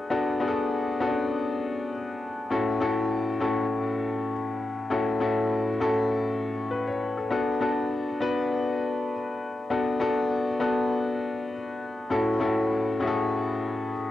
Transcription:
grand piano
Already playing: B3 D4 F#4 G#4 A4
0.10 B3 D4 F#4 A4
0.40 B3 D4 F#4 G#4
0.48 A4
1.00 B3 C#4 F#4 A4
1.07 D4
2.50 A2 C#4 E4 F#4 A4
2.80 A2 C#4 E4 F#4 A4
3.40 A2 C#4 E4 F#4 A4
4.90 A2 C#4 E4 F#4 A4
5.20 A2 C#4 E4 F#4 A4
5.80 A2 C#4 E4 F#4 A4
6.71 B4
6.87 C#5
7.17 A4
7.30 B3 D4 F#4 A4
7.60 B3 D4 F#4 A4
8.20 B3 D4 F#4 B4
9.70 B3 D4 F#4 A4
10.00 B3 D4 F#4 A4
10.60 B3 D4 F#4 A4
12.10 A2 C#4 E4 F#4 A4
12.40 A2 C#4 E4 F#4 A4
13.00 A2 C#4 E4 F#4 G#4
13.07 A4

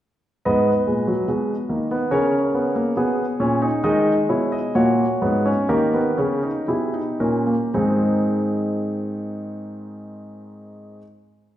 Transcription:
grand piano
0.45 G#2 B3 B4 D#5
0.87 A#2 G#3
1.07 F#3
1.28 B2 G#3
1.69 D#3 A#3
1.91 B3
2.11 C#3 C#4 A#4 C#5
2.54 B3
2.76 A#3
2.97 B2 B3 G#4
3.40 A#2 C#4
3.62 D#4
3.84 D#3 G#3 D#4 D#5
4.29 B2 E4 C#5
4.52 D#5
4.75 A#2 A#3 F#4 C#5
5.22 G#2 B3
5.46 C#4
5.69 D#3 A#3 G4 A#4
5.94 B3
6.18 C#3 C#4
6.43 D#4
6.68 B2 E4 G4 G#4
6.93 D#4
7.20 A#2 C#4 A#4
7.47 A#3
7.74 G#2 D#3 G#3 C4 D#4 G#4

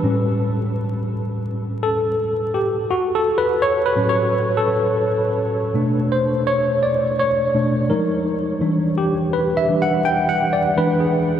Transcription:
tine electric piano
Already playing: B4
0.03 A2 G3 C#4
1.83 A4
2.54 G4
2.91 F#4
3.15 A4
3.38 B4
3.62 C#5
3.85 B4
3.95 A2 F#3 C#4
4.09 C#5
4.57 A4
5.74 B2 A3 D4
6.12 C5
6.47 C#5
6.83 D5
7.19 C#5
7.54 B2 A3 D4
7.90 F3 G#3 D#4 A#4
8.61 E3 G3 D4
8.98 G4
9.33 B4
9.57 E5
9.69 E3 G3 D4
9.82 F#5
10.05 G5
10.29 F#5
10.53 D5
10.77 E3 G#3 D4 B4
11.00 G#4

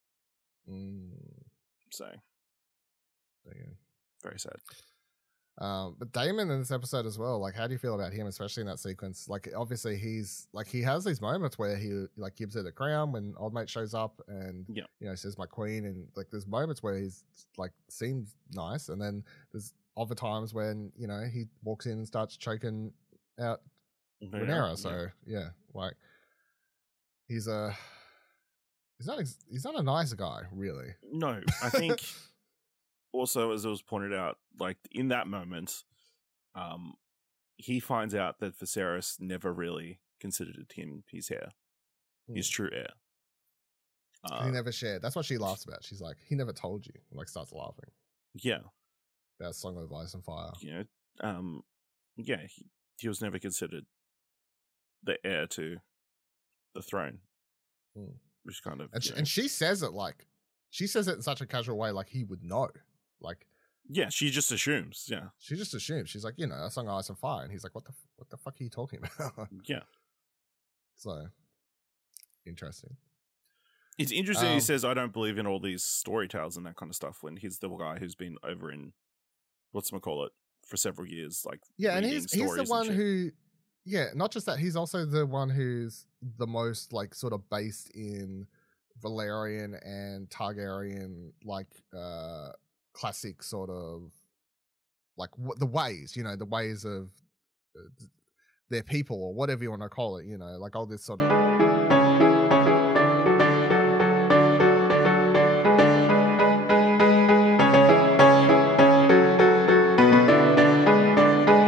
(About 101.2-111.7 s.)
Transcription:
upright piano
101.29 G#3 G#4 B4
101.59 E3 E4 G#4
101.90 C#3 C#4 C#5
102.20 E3 E4 G#4
102.50 C#3 C#4 C#5
102.66 E3 E4 G#4
102.95 D3 D4 D5
103.26 F#3 F#4 A4
103.39 D3 D4 D5
103.70 F#3 F#4 A4
104.00 F#3 F#4 A4
104.30 D3 D4 D5
104.60 F#3 F#4 A4
104.90 D3 D4 D5
105.05 F#3 F#4 A4
105.34 D3 D4 D5
105.64 G#3 G#4 B4
105.78 D3 D4 D5
106.09 G#3 G#4 B4
106.39 G#3 G#4 B4
106.69 G#3 G#4 B4
106.99 G#3 G#4 B4
107.28 G#3 G#4 B4
107.59 C#3 C#4 C#5
107.73 C#3 C#4 C#5
107.88 E3 E4 G#4
108.19 C#3 C#4 C#5
108.48 E3 E4 G#4
108.78 C#3 C#4 C#5
109.09 F#3 F#4 A4
109.39 F#3 F#4 A4
109.68 F#3 F#4 A4
109.98 B2 B3 B4
110.12 B2 B3 B4
110.28 D3 D4 E4
110.57 D3 D4 D5
110.86 G#3 G#4 B4
111.17 D3 D4 D5
111.47 G#3 G#4 B4

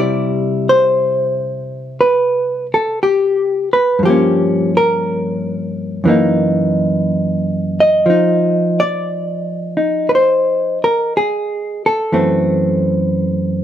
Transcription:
hollow-body jazz guitar
Already playing: C3 G3 E4
0.00 D5
0.69 C5
2.01 B4
2.74 A4
3.03 G4
3.73 B4
3.99 G2 F3
4.05 A#3 G4
4.10 C#4
4.77 A#4
6.04 F#2 E3 A#3
6.09 D#4
7.80 D#5
8.06 F3
8.10 D#4
8.80 D5
9.77 D#4
10.09 B4
10.15 C5
10.84 A#4
11.17 G#4
11.86 A4
12.12 F#2 E3 A3 C4

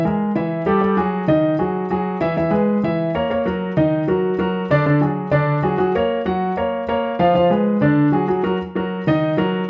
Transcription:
grand piano
0.05 G#3 G#4 A#4
0.35 E3 E4 E5
0.66 G3 G4 A4
0.81 G3 G4 A4
0.97 F#3 F#4 G#4
1.28 D#3 D#4 D#5
1.59 F#3 F#4 G#4
1.90 F#3 F#4 G#4
2.21 E3 E4 E5
2.37 E3 E4 E5
2.51 G#3 G#4 B4
2.83 E3 E4 E5
3.15 A#3 A#4 C#5
3.30 A#3 A#4 C#5
3.46 F#3 F#4 A#4
3.77 D#3 D#4 D#5
4.08 F#3 F#4 A#4
4.39 F#3 F#4 A#4
4.70 D3 D4 D5
4.86 D3 D4 D5
5.01 F#3 F#4 G#4
5.31 D3 D4 D5
5.63 F#3 F#4 G#4
5.78 F#3 F#4 G#4
5.95 A#3 A#4 C#5
6.26 F#3 F#4 F#5
6.57 A#3 A#4 C#5
6.89 A#3 A#4 C#5
7.19 F3 F4 F5
7.35 F3 F4 F5
7.50 G#3 G#4 B4
7.81 D3 D4 D5
8.12 F#3 F#4 G#4
8.28 F#3 F#4 G#4
8.43 F#3 F#4 A#4
8.75 F#3 F#4 A#4
9.07 D#3 D#4 D#5
9.37 F#3 F#4 A#4

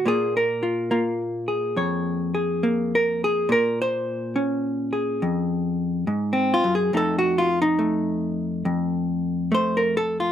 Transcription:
hollow-body jazz guitar
Already playing: C#5
0.05 A#2 A#3 F4 G#4
0.37 A#4
0.63 F4
0.91 A#3 F4
1.48 G#4
1.76 F2 C#5
2.35 G#4
2.63 A#3
2.95 A#4
3.24 G#4
3.49 A#2 A#4
3.82 C5
4.36 C#4
4.93 G#4
5.22 F2
6.07 G#2
6.33 C4
6.54 F4
6.64 F#2
6.75 G#4
6.93 F2 A3 D#4 A4
7.18 F#4
7.38 F4
7.62 D#4
7.79 A3
8.65 F2
9.52 A3 C5
9.77 A#4
9.97 A4
10.20 F4

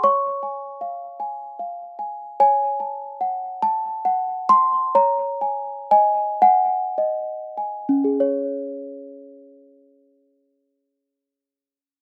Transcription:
celesta
0.04 C#5 C#6
0.43 G#5
0.81 F5
1.20 G#5
1.59 F5
1.99 G#5
2.40 C#5 G#5
2.80 A5
3.21 F#5
3.62 A5
4.05 F#5
4.49 A5 C6
4.95 C#5 A#5
5.41 G#5
5.91 D#5 G#5
6.42 F#5 G#5
6.98 D#5
7.57 G#5
7.89 C#4
8.04 G#4
8.20 C#5

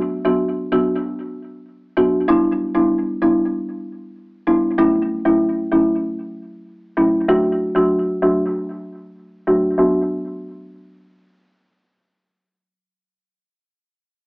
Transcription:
marimba
0.25 F#3 B3 D4 F#4
0.72 F#3 B3 D4 F#4
1.97 F#3 B3 D4 F#4
2.28 G3 B3 D4 E4
2.75 G3 B3 D4 E4
3.22 G3 B3 D4 E4
4.47 G3 B3 D4 E4
4.78 F#3 A3 C#4 E4
5.25 F#3 A3 C#4 E4
5.72 F#3 A3 C#4 E4
6.97 F#3 A3 C#4 E4
7.28 F#3 A3 D4 F#4
7.75 F#3 A3 D4 F#4
8.22 F#3 A3 D4 F#4
9.47 F#3 A3 D4 F#4
9.78 F#3 B3 D4 F#4

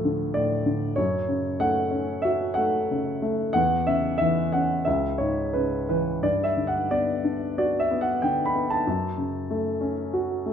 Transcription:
grand piano
Already playing: D2 A2 D3 F3 A3 F5
0.05 D3
0.34 A2 D5
0.66 D3
0.96 F#2 C#5
1.28 C#3
1.60 A3 F#5
1.91 C#4
2.22 F#4 E5
2.54 A3 F#5
2.91 C#3
3.22 A3
3.53 E2 F#5
3.87 C#3 E5
4.18 E3 E5
4.53 C#4 F#5
4.85 C#2 E5
5.18 G#2 C#5
5.53 C#3 B4
5.89 E3 B4
6.23 G2 D5
6.44 E5
6.57 D3
6.67 F#5
6.91 B3 D5
7.24 D4
7.58 F#4 D5
7.80 E5
7.91 B3
8.01 F#5
8.22 D3 G5
8.45 B5
8.55 B3
8.70 A5
8.87 F#2
9.18 C#3
9.51 A3
9.81 C#4
10.14 F#4
10.46 A3

